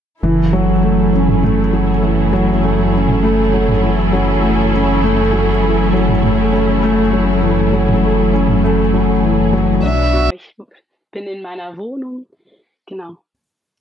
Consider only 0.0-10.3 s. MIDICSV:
0, 0, Header, 1, 6, 480
1, 0, Start_track
1, 0, Key_signature, 3, "minor"
1, 0, Tempo, 600000
1, 186, Time_signature, 4, 2, 24, 8
1, 8244, End_track
2, 0, Start_track
2, 0, Title_t, "Violin"
2, 0, Program_c, 0, 40
2, 7867, Note_on_c, 0, 76, 98
2, 8244, Note_off_c, 0, 76, 0
2, 8244, End_track
3, 0, Start_track
3, 0, Title_t, "String section"
3, 0, Program_c, 1, 48
3, 183, Note_on_c, 1, 61, 53
3, 183, Note_on_c, 1, 64, 56
3, 184, Note_on_c, 1, 69, 68
3, 185, Note_on_c, 1, 54, 61
3, 185, Note_on_c, 1, 68, 55
3, 7833, Note_off_c, 1, 61, 0
3, 7833, Note_off_c, 1, 64, 0
3, 7833, Note_off_c, 1, 69, 0
3, 7834, Note_off_c, 1, 54, 0
3, 7834, Note_off_c, 1, 68, 0
3, 7864, Note_on_c, 1, 62, 55
3, 7865, Note_on_c, 1, 59, 62
3, 7865, Note_on_c, 1, 66, 71
3, 8244, Note_off_c, 1, 59, 0
3, 8244, Note_off_c, 1, 62, 0
3, 8244, Note_off_c, 1, 66, 0
3, 8244, End_track
4, 0, Start_track
4, 0, Title_t, "Felt piano"
4, 0, Program_c, 2, 0
4, 185, Note_on_c, 2, 52, 62
4, 321, Control_c, 2, 64, 127
4, 414, Note_off_c, 2, 52, 0
4, 424, Note_on_c, 2, 54, 74
4, 562, Note_off_c, 2, 54, 0
4, 663, Note_on_c, 2, 57, 58
4, 893, Note_off_c, 2, 57, 0
4, 903, Note_on_c, 2, 61, 61
4, 1133, Note_off_c, 2, 61, 0
4, 1146, Note_on_c, 2, 57, 74
4, 1283, Note_off_c, 2, 57, 0
4, 1385, Note_on_c, 2, 54, 51
4, 1523, Note_off_c, 2, 54, 0
4, 1622, Note_on_c, 2, 52, 59
4, 1852, Note_off_c, 2, 52, 0
4, 1863, Note_on_c, 2, 54, 76
4, 2002, Note_off_c, 2, 54, 0
4, 2104, Note_on_c, 2, 57, 60
4, 2333, Note_off_c, 2, 57, 0
4, 2346, Note_on_c, 2, 61, 57
4, 2574, Note_off_c, 2, 61, 0
4, 2586, Note_on_c, 2, 57, 80
4, 2723, Note_off_c, 2, 57, 0
4, 2826, Note_on_c, 2, 54, 62
4, 2963, Note_off_c, 2, 54, 0
4, 3067, Note_on_c, 2, 52, 60
4, 3295, Note_off_c, 2, 52, 0
4, 3305, Note_on_c, 2, 54, 73
4, 3442, Note_off_c, 2, 54, 0
4, 3546, Note_on_c, 2, 57, 54
4, 3774, Note_off_c, 2, 57, 0
4, 3786, Note_on_c, 2, 61, 58
4, 4014, Note_off_c, 2, 61, 0
4, 4025, Note_on_c, 2, 57, 74
4, 4162, Note_off_c, 2, 57, 0
4, 4267, Note_on_c, 2, 54, 59
4, 4404, Note_off_c, 2, 54, 0
4, 4507, Note_on_c, 2, 52, 58
4, 4735, Note_off_c, 2, 52, 0
4, 4746, Note_on_c, 2, 54, 76
4, 4883, Note_off_c, 2, 54, 0
4, 4985, Note_on_c, 2, 57, 65
4, 5214, Note_off_c, 2, 57, 0
4, 5223, Note_on_c, 2, 61, 56
4, 5453, Note_off_c, 2, 61, 0
4, 5464, Note_on_c, 2, 57, 82
4, 5602, Note_off_c, 2, 57, 0
4, 5705, Note_on_c, 2, 54, 58
4, 5842, Note_off_c, 2, 54, 0
4, 5943, Note_on_c, 2, 52, 65
4, 6173, Note_off_c, 2, 52, 0
4, 6183, Note_on_c, 2, 54, 75
4, 6321, Note_off_c, 2, 54, 0
4, 6426, Note_on_c, 2, 57, 64
4, 6654, Note_off_c, 2, 57, 0
4, 6666, Note_on_c, 2, 61, 62
4, 6894, Note_off_c, 2, 61, 0
4, 6906, Note_on_c, 2, 57, 75
4, 7043, Note_off_c, 2, 57, 0
4, 7147, Note_on_c, 2, 54, 61
4, 7284, Note_off_c, 2, 54, 0
4, 7386, Note_on_c, 2, 52, 57
4, 7614, Note_off_c, 2, 52, 0
4, 7625, Note_on_c, 2, 54, 78
4, 7763, Note_off_c, 2, 54, 0
4, 7864, Note_on_c, 2, 62, 67
4, 7876, Control_c, 2, 64, 0
4, 8002, Control_c, 2, 64, 127
4, 8093, Note_off_c, 2, 62, 0
4, 8105, Note_on_c, 2, 66, 59
4, 8244, Note_off_c, 2, 66, 0
4, 8244, End_track
5, 0, Start_track
5, 0, Title_t, "Detuned saw bass"
5, 0, Program_c, 3, 39
5, 183, Note_on_c, 3, 30, 73
5, 7841, Note_off_c, 3, 30, 0
5, 7864, Note_on_c, 3, 35, 76
5, 8244, Note_off_c, 3, 35, 0
5, 8244, End_track
6, 0, Start_track
6, 0, Title_t, "Drums"
6, 1025, Note_on_c, 9, 45, 51
6, 1105, Note_off_c, 9, 45, 0
6, 1146, Note_on_c, 9, 45, 53
6, 1226, Note_off_c, 9, 45, 0
6, 2467, Note_on_c, 9, 45, 46
6, 2547, Note_off_c, 9, 45, 0
6, 2945, Note_on_c, 9, 45, 53
6, 3025, Note_off_c, 9, 45, 0
6, 4865, Note_on_c, 9, 45, 51
6, 4945, Note_off_c, 9, 45, 0
6, 4985, Note_on_c, 9, 45, 53
6, 5065, Note_off_c, 9, 45, 0
6, 6306, Note_on_c, 9, 45, 45
6, 6386, Note_off_c, 9, 45, 0
6, 6784, Note_on_c, 9, 45, 45
6, 6864, Note_off_c, 9, 45, 0
6, 8244, End_track
0, 0, End_of_file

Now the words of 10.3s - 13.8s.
Ich bin in meiner Wohnung. Genau.